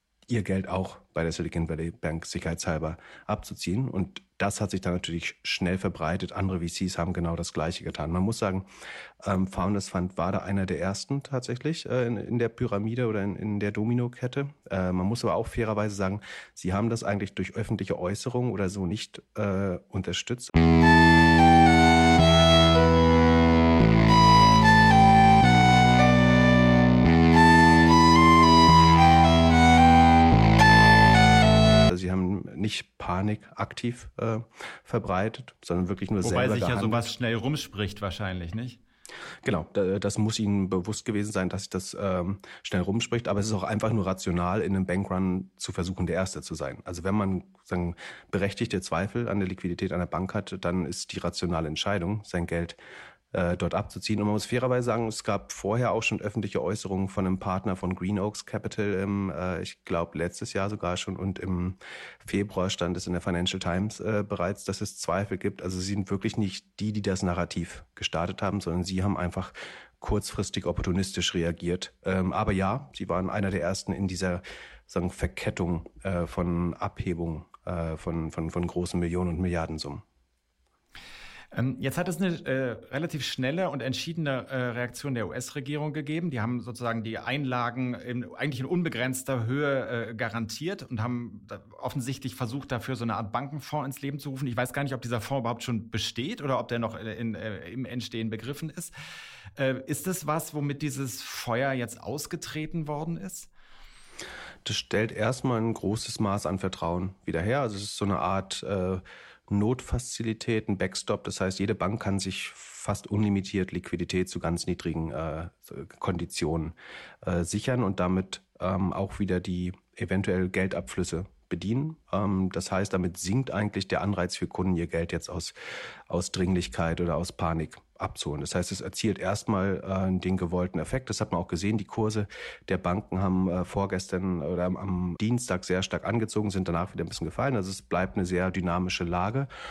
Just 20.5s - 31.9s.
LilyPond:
<<
  \new Staff \with { instrumentName = "Violin" } { \time 3/4 \key e \minor \tempo 4 = 111 r8 a''4 g''8 fis''4 | e''4 b'4. r8 | r8 b''4 a''8 g''4 | fis''4 d''4. r8 |
r8 a''4 b''8 c'''8 b''8~ | b''8 g''8 e''8 fis''8 g''8. r16 | r8 a''4 fis''8 e''4 | }
  \new Staff \with { instrumentName = "Picked electric bass" } { \clef bass \time 3/4 \key e \minor e,2. | e,2. | a,,2. | b,,2. |
e,2. | e,2. | a,,2. | }
>>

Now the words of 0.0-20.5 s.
ihr Geld auch bei der Silicon Valley Bank sicherheitshalber abzuziehen. Und das hat sich dann natürlich schnell verbreitet. Andere VCs haben genau das Gleiche getan. Man muss sagen, ähm, Founders Fund war da einer der ersten tatsächlich äh, in, in, der Pyramide oder in, in der Domino-Kette. Äh, man muss aber auch fairerweise sagen, sie haben das eigentlich durch öffentliche Äußerungen oder so nicht äh, unterstützt.